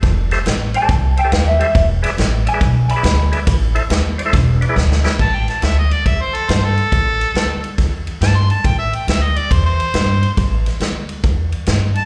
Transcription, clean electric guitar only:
Already playing: A5
0.76 A5
1.19 G5
1.32 F5
1.48 E5
1.62 E5
2.49 G#5
2.91 B5

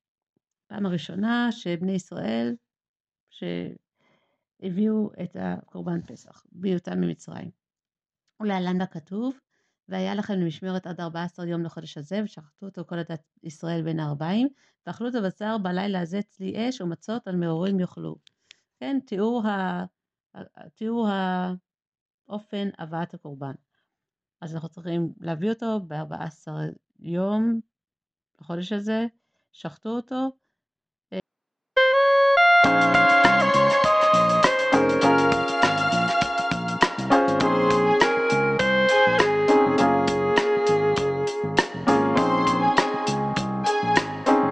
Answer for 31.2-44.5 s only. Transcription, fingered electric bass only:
32.65 A#1
33.11 muted fingered electric bass stroke
33.24 C2
33.54 C#2
34.13 A#1
34.73 F1
35.03 F#1
35.49 muted fingered electric bass stroke
35.63 G#1
35.92 A#1
36.39 muted fingered electric bass stroke
36.52 A#1
36.82 muted fingered electric bass stroke
36.98 C2
37.28 G#1
37.41 A#1
38.17 muted fingered electric bass stroke
38.32 C#2
38.60 C2
39.07 A#1
39.21 G#1
39.66 F1
39.80 F#1
40.56 muted fingered electric bass stroke
40.69 G#1
40.98 F#1
41.43 G#1
41.74 F1
41.88 G#1
42.18 A#1
42.94 muted fingered electric bass stroke
43.08 C#2
43.37 C2
43.83 A#1
43.97 G#1
44.43 F1

